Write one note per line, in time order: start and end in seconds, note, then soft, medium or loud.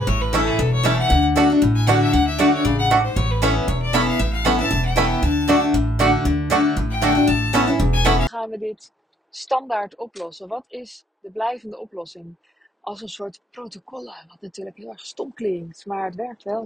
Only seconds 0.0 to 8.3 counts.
0.07 0.48 A1 loud
0.07 0.56 A2 loud
0.07 0.23 C#5 loud
0.21 0.35 B4 medium
0.33 0.58 E3 medium
0.33 0.43 A3 medium
0.33 0.58 A3 loud
0.33 0.40 A3 medium
0.33 0.58 C#4 loud
0.33 0.40 C#4 medium
0.33 0.43 E4 medium
0.33 0.59 E4 loud
0.33 0.40 E4 medium
0.33 0.48 A4 medium
0.33 0.43 C#5 medium
0.33 0.43 A5 loud
0.47 0.60 G#4 loud
0.59 1.00 E1 medium
0.59 1.08 E2 loud
0.59 0.72 A4 medium
0.73 0.86 C#5 loud
0.83 1.09 E3 medium
0.83 0.94 A3 loud
0.83 1.09 A3 loud
0.83 0.91 A3 medium
0.83 1.09 C#4 loud
0.83 0.91 C#4 medium
0.83 0.95 E4 medium
0.83 1.10 E4 medium
0.83 0.92 E4 medium
0.83 0.95 C#5 loud
0.83 0.98 E5 loud
0.83 0.95 A5 loud
0.99 1.23 F#5 loud
1.10 1.52 D2 loud
1.10 1.34 D3 medium
1.36 1.49 D3 loud
1.36 1.46 A3 medium
1.36 1.50 A3 medium
1.36 1.43 A3 medium
1.36 1.50 D4 loud
1.36 1.43 D4 medium
1.36 1.46 F#4 loud
1.36 1.49 F#4 loud
1.36 1.43 F#4 medium
1.36 1.46 D5 medium
1.36 1.47 F#5 loud
1.50 1.62 D4 medium
1.50 1.61 F#4 medium
1.62 2.03 A1 medium
1.62 2.11 A2 medium
1.75 1.88 G#5 loud
1.87 2.12 D3 loud
1.87 1.98 A3 medium
1.87 2.13 A3 medium
1.87 1.94 A3 medium
1.87 2.13 D4 loud
1.87 1.94 D4 medium
1.87 1.98 F#4 medium
1.87 1.95 F#4 medium
1.87 2.13 F#4 loud
1.87 1.98 D5 medium
1.87 2.00 F#5 medium
1.87 1.98 F#5 loud
2.01 2.14 E5 loud
2.13 2.55 D2 loud
2.13 2.37 D3 medium
2.13 2.26 F#5 loud
2.27 2.40 E5 medium
2.38 2.63 D3 loud
2.38 2.49 A3 medium
2.38 2.64 A3 loud
2.38 2.46 A3 medium
2.38 2.64 D4 loud
2.38 2.46 D4 medium
2.38 2.49 F#4 loud
2.38 2.46 F#4 medium
2.38 2.64 F#4 medium
2.38 2.52 D5 medium
2.38 2.49 D5 loud
2.38 2.50 F#5 medium
2.53 2.66 C#5 loud
2.64 3.06 A1 medium
2.64 2.89 C#3 medium
2.64 2.78 D5 medium
2.79 2.86 F#5 loud
2.90 3.15 G#2 medium
2.90 3.00 A3 medium
2.90 2.97 A3 medium
2.90 2.97 D4 medium
2.90 3.01 F#4 medium
2.90 2.98 F#4 medium
2.90 3.01 D5 medium
2.90 3.01 F#5 loud
3.04 3.18 C5 medium
3.16 3.57 A1 loud
3.16 3.66 A2 medium
3.16 3.32 C#5 medium
3.31 3.44 B4 medium
3.42 3.67 E3 loud
3.42 3.49 A3 medium
3.42 3.67 B3 loud
3.42 3.52 C#4 medium
3.42 3.67 C#4 loud
3.42 3.49 C#4 medium
3.42 3.49 E4 medium
3.42 3.68 E4 loud
3.42 3.58 G#4 medium
3.42 3.52 A4 loud
3.42 3.52 E5 medium
3.42 3.52 B5 loud
3.56 3.69 B4 loud
3.68 4.09 E1 medium
3.68 4.17 E2 loud
3.68 3.81 C#5 medium
3.82 3.95 D5 loud
3.93 4.18 E3 loud
3.93 4.00 A3 medium
3.93 4.18 B3 loud
3.93 4.03 C#4 medium
3.93 4.19 C#4 loud
3.93 4.00 C#4 medium
3.93 4.01 E4 medium
3.93 4.19 E4 loud
3.93 4.04 A4 medium
3.93 4.07 E5 loud
3.93 4.04 E5 loud
3.93 4.04 B5 loud
4.08 4.21 F5 loud
4.19 4.60 A1 medium
4.19 4.69 A2 medium
4.19 4.32 E5 medium
4.33 4.46 F5 loud
4.45 4.59 E3 medium
4.45 4.52 A3 medium
4.45 4.59 B3 loud
4.45 4.55 C#4 medium
4.45 4.52 C#4 medium
4.45 4.59 C#4 loud
4.45 4.52 E4 medium
4.45 4.57 E4 loud
4.45 4.55 A4 medium
4.45 4.55 E5 medium
4.45 4.59 F#5 medium
4.45 4.55 B5 loud
4.59 4.71 C#4 medium
4.59 4.70 E4 medium
4.59 4.83 A5 loud
4.71 5.12 E1 medium
4.71 5.20 E2 loud
4.85 5.24 G5 loud
4.96 5.21 E3 medium
4.96 5.03 A3 medium
4.96 5.21 B3 medium
4.96 5.06 C#4 loud
4.96 5.22 C#4 medium
4.96 5.03 C#4 medium
4.96 5.04 E4 medium
4.96 5.22 E4 loud
4.96 5.06 A4 loud
4.96 5.07 E5 loud
4.96 5.07 B5 loud
5.22 5.63 D2 medium
5.22 5.46 D3 medium
5.22 5.62 A5 loud
5.48 5.72 D3 medium
5.48 5.58 A3 medium
5.48 5.73 A3 loud
5.48 5.55 A3 medium
5.48 5.73 D4 medium
5.48 5.55 D4 medium
5.48 5.58 F#4 medium
5.48 5.55 F#4 medium
5.48 5.73 F#4 loud
5.48 5.58 D5 medium
5.48 5.58 F#5 loud
5.74 6.15 A1 medium
5.74 6.23 A2 medium
5.99 6.24 D3 medium
5.99 6.09 A3 medium
5.99 6.24 A3 loud
5.99 6.06 A3 medium
5.99 6.25 D4 loud
5.99 6.06 D4 medium
5.99 6.09 F#4 medium
5.99 6.06 F#4 medium
5.99 6.25 F#4 loud
5.99 6.10 D5 loud
5.99 6.10 F#5 loud
6.25 6.66 D2 medium
6.25 6.49 D3 medium
6.50 6.75 D3 loud
6.50 6.60 A3 medium
6.50 6.75 A3 medium
6.50 6.57 A3 medium
6.50 6.76 D4 loud
6.50 6.58 D4 medium
6.50 6.61 F#4 medium
6.50 6.58 F#4 medium
6.50 6.76 F#4 loud
6.50 6.61 D5 medium
6.50 6.61 F#5 loud
6.77 7.18 A1 medium
6.77 7.26 A2 medium
6.90 7.29 G5 loud
7.02 7.16 D3 loud
7.02 7.12 A3 loud
7.02 7.16 A3 loud
7.02 7.09 A3 medium
7.02 7.16 D4 loud
7.02 7.09 D4 medium
7.02 7.12 F#4 loud
7.02 7.09 F#4 medium
7.02 7.14 F#4 loud
7.02 7.12 D5 loud
7.02 7.12 F#5 loud
7.15 7.28 D4 medium
7.15 7.27 F#4 medium
7.27 7.69 A1 loud
7.27 7.77 A2 loud
7.27 7.68 A5 loud
7.53 7.67 E3 medium
7.53 7.60 A3 medium
7.53 7.67 B3 loud
7.53 7.63 C#4 medium
7.53 7.68 C#4 loud
7.53 7.60 C#4 medium
7.53 7.61 E4 medium
7.53 7.66 E4 loud
7.53 7.64 A4 loud
7.53 7.64 E5 loud
7.53 7.64 B5 loud
7.67 7.80 C#4 medium
7.67 7.79 E4 medium
7.80 8.20 E1 medium
7.80 8.27 E2 loud
7.93 8.07 G#5 loud
8.04 8.27 E3 loud
8.04 8.12 A3 medium
8.04 8.27 B3 loud
8.04 8.15 C#4 loud
8.04 8.27 C#4 loud
8.04 8.12 C#4 medium
8.04 8.12 E4 medium
8.04 8.27 E4 loud
8.04 8.15 A4 medium
8.04 8.15 E5 loud
8.04 8.18 F#5 loud
8.04 8.15 B5 loud
8.19 8.27 F5 loud